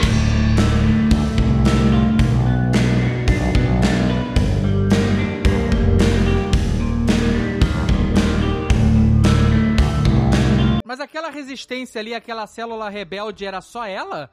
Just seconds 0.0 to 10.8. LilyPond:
<<
  \new Staff \with { instrumentName = "Clean electric guitar" } { \clef bass \time 4/4 \key g \minor \tempo 4 = 111 d,8 a,8 d8 a8 d8 a,8 d8 f'8 | b,8 b8 d'8 fis'8 d'8 b8 d'8 b'8 | g,8 g8 bes8 d'8 bes8 g8 bes8 g'8 | ees,8 bes,8 ees8 g8 ees8 bes,8 ees8 g'8 |
d,8 a,8 d8 a8 d8 a,8 d8 f'8 | }
  \new Staff \with { instrumentName = "Fretless electric bass" } { \clef bass \time 4/4 \key g \minor d,,2 d,16 r16 c,4. | b,,2 b,,8 b,,4. | g,,2 g,16 r16 f,,4. | ees,,2 ees,8 ees,,4. |
d,,2 d,16 r16 c,4. | }
  \new DrumStaff \with { instrumentName = "Drums" } \drummode { \time 4/4 <cymc bd>4 <hho sn>4 <hho bd>8 bd8 <hho sn>4 | <hho bd>4 <hho sn>4 <hho bd>8 bd8 <hho sn>4 | <hho bd>4 <hho sn>4 <hho bd>8 bd8 <hho sn>4 | <hho bd>4 <hho sn>4 <hho bd>8 bd8 <hho sn>4 |
<hho bd>4 <hho sn>4 <hho bd>8 bd8 <hho sn>4 | }
>>